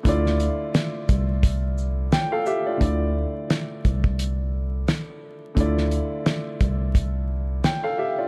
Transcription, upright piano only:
0.03 D3 A3 E4 F4
0.08 D5
2.13 G5
2.32 A4 F5
2.46 G4 E5
2.66 F4 D5
2.77 D3 A3 E4
2.81 F4 D5
5.55 D3 A3 E4
5.59 F4 D5
7.64 G5
7.84 A4 F5
7.98 G4 E5
8.18 F4 D5

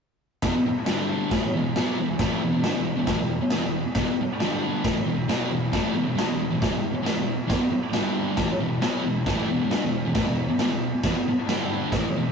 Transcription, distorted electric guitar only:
0.43 E2 B2
0.56 muted distorted electric guitar stroke
0.66 muted distorted electric guitar stroke
0.88 G2 D3 G3
1.33 A2 E3
1.44 muted distorted electric guitar stroke
1.56 E2 B2
1.77 B2 F#3 B3
1.99 E2 B2
2.20 A2 E3 A3
2.42 E2 B2
2.52 E2 B2
2.64 G2 D3
2.75 E2 B2
2.96 E2 B2
3.07 A2 E3
3.19 E2 B2
3.41 muted distorted electric guitar stroke
3.53 E2 B2
3.65 E2 B2
3.98 E2 B2
4.10 muted distorted electric guitar stroke
4.21 muted distorted electric guitar stroke
4.42 G2 D3 G3
4.85 A2 E3
4.95 muted distorted electric guitar stroke
5.06 E2 B2
5.28 B2 F#3 B3
5.51 E2 B2
5.72 A2 E3 A3
5.94 E2 B2
6.04 E2 B2
6.16 G2 D3
6.28 E2 B2
6.50 E2 B2
6.62 A2 E3
6.71 E2 B2
6.93 muted distorted electric guitar stroke
7.02 E2 B2
7.15 E2 B2
7.47 E2 B2
7.60 muted distorted electric guitar stroke
7.71 muted distorted electric guitar stroke
7.93 G2 D3 G3
8.37 A2 E3
8.49 muted distorted electric guitar stroke
8.60 E2 B2
8.82 B2 F#3 B3
9.03 E2 B2
9.27 A2 E3 A3
9.50 E2 B2
9.61 E2 B2
9.70 G2 D3
9.84 E2 B2
10.05 E2 B2
10.15 A2 E3
10.26 E2 B2
10.48 muted distorted electric guitar stroke
10.58 E2 B2
10.71 E2 B2
11.04 E2 B2
11.16 muted distorted electric guitar stroke
11.28 muted distorted electric guitar stroke
11.49 G2 D3 G3
11.94 A2 E3
12.06 muted distorted electric guitar stroke
12.16 E2 B2

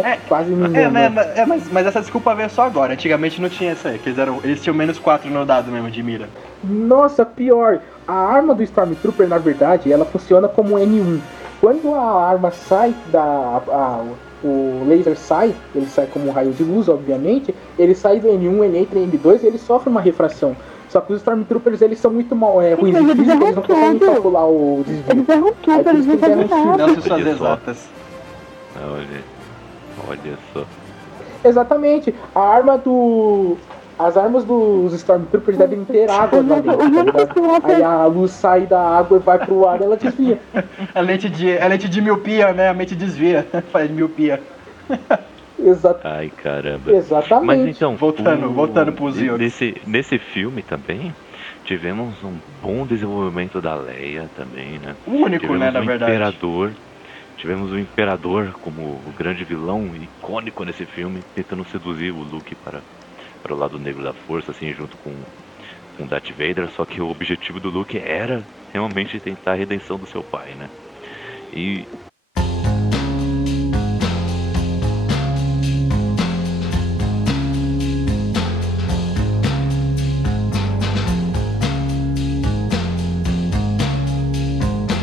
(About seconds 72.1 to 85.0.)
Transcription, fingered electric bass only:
72.37 F1
72.64 G#1
72.92 C#2
73.73 G#1
74.00 F1
74.55 F1
74.82 G#1
75.09 C#2
75.90 G#1
76.18 F1
76.73 F1
77.00 G#1
77.26 C#2
78.07 G#1
78.35 F1
78.89 F1
79.17 G#1
79.43 C#2
80.25 G#1
80.53 G1
81.07 F1
81.34 G#1
81.61 C#2
82.43 G#1
82.71 F1
83.25 F1
83.52 G#1
83.80 C#2
84.61 G#1
84.89 F1

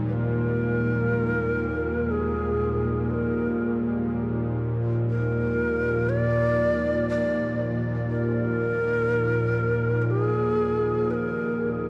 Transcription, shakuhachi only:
0.08 B4
0.13 A#4
2.11 G#4
3.10 B4
3.14 A#4
5.10 A#4
6.09 D5
7.10 D5
8.11 A#4
10.01 A#4
10.10 G#4
11.11 A#4 B4

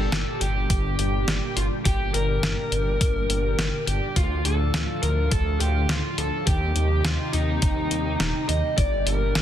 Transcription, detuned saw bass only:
0.12 G1
0.41 G1
0.70 G1
0.99 G1
1.28 G1
1.56 G1
1.85 G1
2.14 G1
2.43 G1
2.72 G1
3.01 G1
3.29 G1
3.58 G1
3.87 G1
4.16 D2
4.45 D2
4.74 D2
5.03 D2
5.32 D2
5.61 D2
5.89 D2
6.18 D2
6.47 D#2
6.76 D#2
7.05 D#2
7.34 D#2
7.62 D#2
7.91 D#2
8.20 D#1
8.49 D#2
8.78 G1
9.06 G1
9.35 G1

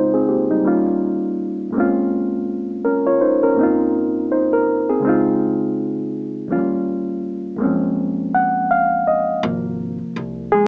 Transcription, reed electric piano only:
Already playing: C#3 G#3 C4 D#4 F4 C5
0.14 C4 G#4
0.29 A#3 G4
0.51 G3 D#4
0.63 D#2 G3 A#3 C#4
0.68 F4
1.71 F#2 G#3 A#3
1.76 C4 C#4 F4
2.85 C#4 A#4
3.07 F4 C#5
3.21 D#4 C5
3.43 C#4 A#4
3.54 G#2 A#3
3.58 C4 D#4
3.63 F4
4.32 D#4 C5
4.53 A#4
4.89 C4 G#4
5.00 C#3 G#3
5.05 C4 D#4
5.09 F4
6.48 D#2 F3 A#3 C#4
6.53 G3 F4
7.56 F#2 G#3 A#3
7.62 F3 C4 C#4
8.34 F#5
8.71 F5
9.07 D#5
9.43 C3 F3 A#3
10.52 G#3 G#4

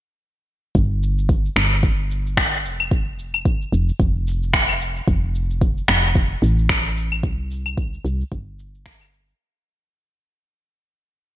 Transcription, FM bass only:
0.75 G1
1.56 G1
2.64 F1
3.72 F1
4.00 F1
5.08 F1
5.88 F1
6.42 A1
7.23 C2
8.05 C2
8.32 G1

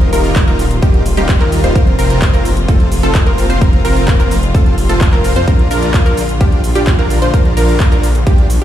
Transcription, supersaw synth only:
0.13 G3 A#3 D#4 F4 A#4
0.48 G3 A#3 D#4 F4 A#4
0.83 G3 A#3 D#4 F4 G4
1.17 G3 A#3 D#4 F4 G4
1.41 G3 A#3 D#4 F4 A#4
1.64 G3 A#3 D#4 F4 C5
1.75 C4 F4 A#4
1.99 C4 F4 A#4
2.33 C4 F4 A#4
2.68 C4 F4 A4
3.03 C4 F4 A4
3.27 C4 F4 A#4
3.50 C4 F4 C5
3.61 C4 F4 A#4
3.85 C4 F4 A#4
4.20 C4 F4 A#4
4.54 C4 F4 A4
4.89 C4 F4 A4
5.13 C4 F4 A#4
5.36 C4 F4 C5
5.48 D4 F4 A#4
5.71 D4 F4 A#4
6.06 D4 F4 A#4
6.41 D4 F4 G4
6.75 D4 F4 G4
6.99 D4 F4 A#4
7.22 D4 F4 C5
7.34 D4 F4 A#4
7.57 D4 F4 A#4
7.92 D4 F4 A#4
8.27 D4 F4 G4
8.62 D4 F4 G4

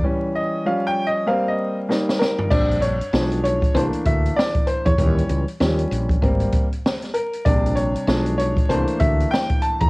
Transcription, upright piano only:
0.03 E3 G3 C#4
0.35 D#5
0.65 F3 G3 C#4 F5
0.87 G5
1.07 D#5
1.27 G3 A#3 C4 F5
1.48 D#5
1.89 G3 A#3 D#4
2.19 A#4
2.50 G3 C4 D4 D5
2.82 C#5
3.13 F3 G#3 D4
3.44 C#5
3.75 E3 A3 A#3 D4 C5
4.06 E5
4.36 D5
4.67 C5
4.86 C#5
4.98 E3 G3 C#4
5.60 F3 G3 C#4
6.22 G3 A#3 C4
7.14 A#4
7.45 C3 G3 D4 D5
7.75 C#5
8.08 F3 G#3 D4
8.38 C#5
8.69 E3 A3 A#3 D4 C5
9.00 E5
9.31 G5
9.62 A5
9.80 A#5

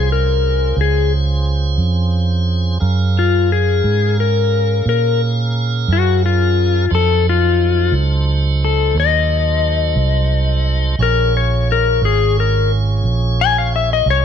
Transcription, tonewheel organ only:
Already playing: C#4 F4 G#4 C5
2.80 C#4 G#4 A#4 F5
6.90 F#3 D#4 A4 C5
10.99 C#4 F4 G#4 C#5

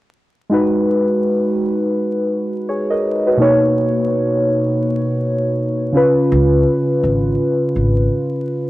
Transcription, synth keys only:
0.50 G#3 D#4 F#4
0.54 B4
2.69 G#4 C#5
2.90 A#4 D#5
3.27 F#4 B4
3.37 B2 A#3 D#4
3.42 C#5
5.92 C#3 C#4 F4
5.97 B4

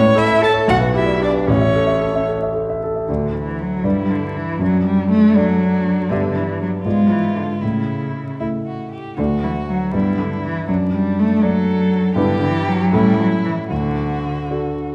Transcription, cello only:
0.16 E4
0.41 A4
0.68 F#4
0.96 E4
1.22 D4
1.48 C#4
3.08 D3
3.35 E3
3.61 F#3
3.84 G3
4.10 D3
4.36 E3
4.61 F#3
4.85 G3
5.11 A3
5.37 F#3
6.09 D3
6.36 E3
6.61 F#3
6.86 G#3
7.11 E3
7.35 D3
7.62 C#3
9.17 D3
9.43 E3
9.69 F#3
9.92 G3
10.18 D3
10.44 E3
10.67 F#3
10.92 G3
11.19 A3
11.42 F#3
12.17 D3
12.43 E3
12.68 F#3
12.94 G3
13.19 F#3
13.45 E3
13.70 D3

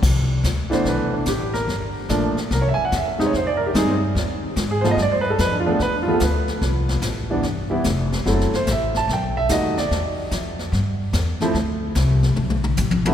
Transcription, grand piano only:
0.70 E3 A3 B3 D4 C5
0.88 B4
1.13 D4
1.28 G4
1.53 A#4
2.09 F3 A3 A#3 D4
2.53 A#4
2.61 C#5
2.69 E5
2.74 G#5
2.85 F#5
2.96 E5
3.18 G3 G#3 C4 D#4
3.26 C#5
3.37 C5
3.47 D5
3.57 A#4
3.67 G4
3.74 G3 G#3 C4 D#4
3.78 G#4
3.89 C4
4.71 G#4
4.81 F3 A3 B3 F4 C5
4.91 D#5
5.02 D5
5.12 C5
5.21 B4
5.30 A4
5.41 B4
5.52 D4
5.60 F4
5.66 F3 A3 B3 D4
5.71 A4
5.82 B4
5.93 D4
6.03 F4
6.07 F3 A3 B3 F4
6.14 A4
6.23 B4
7.30 E3 G3 B3 D4
7.70 E3 G3 B3 E4
8.26 F#3 A3 C4 E4 A4
8.55 C5
8.71 E5
8.97 A5
9.13 G5
9.37 E5
9.49 G3 A3 D#4 F#4 D#5
9.78 D5
11.41 F3 A3 C4 E4
13.07 G2 F#3 A3 B3 E4

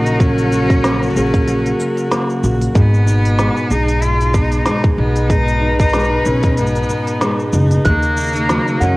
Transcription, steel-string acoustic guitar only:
Already playing: F#3 A#3 C#4 F#4 G#4
0.20 F#3
0.52 F#4
0.84 A#3
1.16 G#4
1.47 F#3
1.80 C#4
2.11 A#3
2.43 F#4
2.75 G#2
3.06 D#4
3.38 G#3
3.70 G#4
4.02 G#2
4.34 B3
4.66 G#3
4.98 D#4
5.30 G#2
5.62 D#4
5.94 G#3
6.27 G#4
6.58 G#2
6.90 B3
7.21 G#3
7.54 D#4
7.86 D#3
8.17 D#4
8.49 F#3
8.81 A#4

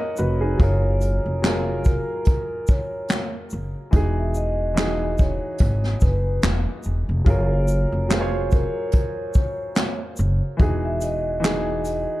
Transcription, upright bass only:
0.19 F1
0.60 F#1
1.26 F1
3.53 F#1
3.94 E1
5.61 G#1
6.03 F#1
6.44 E1
6.86 E1
7.09 F1
7.27 F#1
7.92 F1
10.19 F#1
10.60 E1

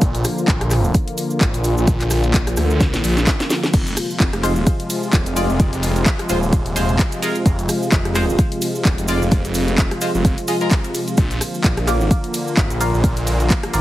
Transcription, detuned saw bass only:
0.02 A#1
0.48 A#1
1.41 G#1
1.54 A#1
1.77 A#1
2.01 A#1
2.34 A#1
2.57 D2
3.04 A#1
3.74 F1
4.20 F1
5.13 D#1
5.26 F1
5.49 F1
5.73 F1
6.29 D#1
6.76 D#1
7.46 F1
7.92 F1
8.85 D#1
8.98 F1
9.22 F1
9.45 F1
9.78 F1
10.15 F1
11.18 A#1
11.64 A#1
12.57 G#1
12.70 A#1
12.94 A#1
13.17 A#1
13.74 G#1

